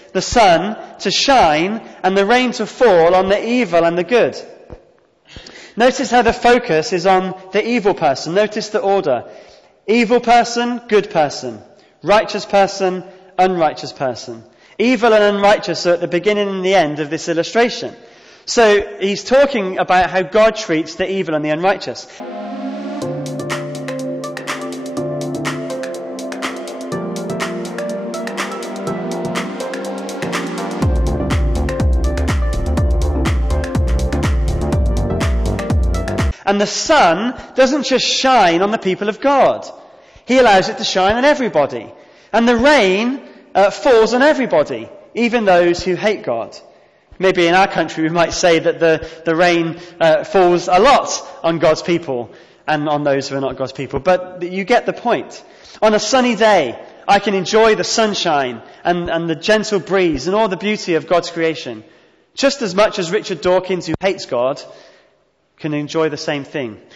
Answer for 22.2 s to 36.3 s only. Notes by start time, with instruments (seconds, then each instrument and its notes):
Already playing: felt piano F3 D#4 G#4, analog synth pad G#3 D#5 F5, ambient pad G#3 C4 F4 D#5, riser
23.02 analog synth bass D2, felt piano D3 C4 F4, analog synth pad C4 F4 D5, synth pluck C5, closed hi-hat, riser
23.20 ambient pad A4
23.26 analog synth bass D2, open hi-hat
23.39 analog synth bass C2, felt piano D3 C4 F4, synth pluck D5, closed hi-hat
23.51 clap, closed hi-hat
23.75 analog synth bass D2, open hi-hat
23.88 synth pluck C5, finger snap, closed hi-hat
23.99 analog synth bass C2, closed hi-hat
24.24 synth pluck D5, ambient pad D5, open hi-hat
24.37 analog synth bass A1, finger snap, closed hi-hat
24.48 clap, closed hi-hat
24.61 synth pluck D5, closed hi-hat
24.72 analog synth bass A1, open hi-hat
24.86 closed hi-hat
24.97 analog synth bass D2, felt piano D3 C4 F4, synth pluck D5, analog synth pad E5, closed hi-hat
25.21 analog synth bass D2, open hi-hat
25.34 analog synth bass C2, felt piano D3 C4 E4, closed hi-hat
25.46 clap, closed hi-hat
25.70 analog synth bass D2, synth pluck C5, open hi-hat
25.83 finger snap, closed hi-hat
25.94 analog synth bass C2, closed hi-hat
26.19 open hi-hat
26.32 analog synth bass A1, finger snap, closed hi-hat
26.43 clap, closed hi-hat
26.56 closed hi-hat
26.68 analog synth bass A1, open hi-hat
26.81 closed hi-hat
26.92 analog synth bass G1, felt piano F3 A#3 G4, analog synth pad G3 A#4, ambient pad D4, synth pluck D5, closed hi-hat
27.11 ambient pad G4
27.16 analog synth bass G1, open hi-hat
27.26 analog synth bass F1, felt piano F3 A#3 G4, synth pluck E5, ambient pad G5, closed hi-hat
27.41 clap, closed hi-hat
27.65 analog synth bass G1, ambient pad A#4, open hi-hat
27.78 synth pluck D5, finger snap, closed hi-hat
27.89 analog synth bass F1, closed hi-hat
28.14 synth pluck E5, open hi-hat
28.27 analog synth bass D2, finger snap, closed hi-hat
28.38 clap, closed hi-hat
28.52 synth pluck E5, closed hi-hat
28.63 analog synth bass D1, open hi-hat
28.76 closed hi-hat
28.87 analog synth bass G1, felt piano F3 A#3 G4, synth pluck E5, closed hi-hat
29.11 analog synth bass G1, open hi-hat
29.25 analog synth bass F1, felt piano F3 A#3 F4, closed hi-hat
29.36 clap, closed hi-hat
29.60 analog synth bass G1, synth pluck C5, open hi-hat
29.74 finger snap, closed hi-hat
29.85 analog synth bass F1, closed hi-hat
29.98 closed hi-hat
30.09 open hi-hat
30.22 analog synth bass G1, felt piano F3 A#3 G4, finger snap, closed hi-hat
30.33 clap, closed hi-hat
30.47 closed hi-hat
30.58 analog synth bass G2, open hi-hat
30.71 analog synth bass G1, closed hi-hat
30.82 analog synth bass D2, felt piano D3 C4 F4, analog synth pad C4 F4 D5, synth pluck C5, kick, closed hi-hat, impact
30.96 closed hi-hat
31.07 analog synth bass D2, open hi-hat
31.20 analog synth bass C2, felt piano D3 C4 F4, ambient pad A4, synth pluck D5
31.31 kick, clap, closed hi-hat
31.55 analog synth bass D2, open hi-hat
31.69 ambient pad C5, synth pluck C5, finger snap, closed hi-hat
31.80 analog synth bass C2, kick, closed hi-hat
31.93 closed hi-hat
32.04 synth pluck D5, open hi-hat
32.17 analog synth bass D2, finger snap, closed hi-hat
32.29 kick, clap, closed hi-hat
32.42 synth pluck D5
32.53 analog synth bass D1, open hi-hat
32.66 analog synth bass D2, closed hi-hat
32.77 analog synth bass D2, felt piano D3 C4 F4, synth pluck D5, kick, closed hi-hat
32.91 closed hi-hat
33.02 analog synth bass D2, open hi-hat
33.15 analog synth bass C2, felt piano D3 C4 E4
33.26 kick, clap, closed hi-hat
33.50 analog synth bass D2, synth pluck C5, open hi-hat
33.64 finger snap, closed hi-hat
33.75 analog synth bass C2, kick, closed hi-hat
33.88 clap, closed hi-hat
33.99 open hi-hat
34.13 analog synth bass D2, felt piano D3 C4 F4, finger snap, closed hi-hat
34.24 kick, clap, closed hi-hat
34.48 analog synth bass D1, open hi-hat
34.61 analog synth bass D2, closed hi-hat
34.72 analog synth bass G1, felt piano F3 A#3 G4, analog synth pad G3 A#4, synth pluck D5, kick, closed hi-hat
34.80 ambient pad G4
34.86 closed hi-hat
34.92 ambient pad A#4
34.97 analog synth bass G1, open hi-hat
35.10 analog synth bass F1, felt piano F3 A#3 G4, synth pluck E5
35.21 kick, clap, closed hi-hat
35.46 analog synth bass G1, open hi-hat
35.59 synth pluck D5, finger snap, closed hi-hat
35.70 analog synth bass F1, kick, closed hi-hat
35.83 closed hi-hat
35.94 synth pluck E5, open hi-hat
36.08 analog synth bass G1, finger snap, closed hi-hat
36.19 kick, clap, closed hi-hat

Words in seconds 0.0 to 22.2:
the sun to shine and the rain to fall on the evil and the good. Notice how the focus is on the evil person. Notice the order. Evil person, good person. Righteous person, unrighteous person. Evil and unrighteous are at the beginning and the end of this illustration. So he's talking about how God treats the evil and the unrighteous.